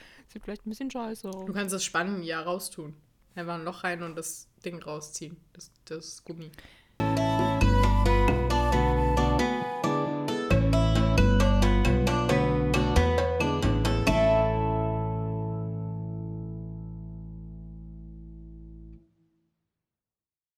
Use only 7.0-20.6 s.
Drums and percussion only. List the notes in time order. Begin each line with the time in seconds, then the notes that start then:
7.39 high bongo
7.61 claves
7.84 high bongo
8.28 high bongo, low bongo, claves
10.51 cowbell, claves
10.95 cowbell
11.18 claves
11.40 cowbell
11.62 cowbell
11.85 cowbell, claves
12.07 cowbell
12.29 cowbell
12.74 cowbell, claves
12.96 cowbell
13.18 cowbell
13.40 claves
13.62 cowbell
13.85 cowbell
14.07 low bongo, claves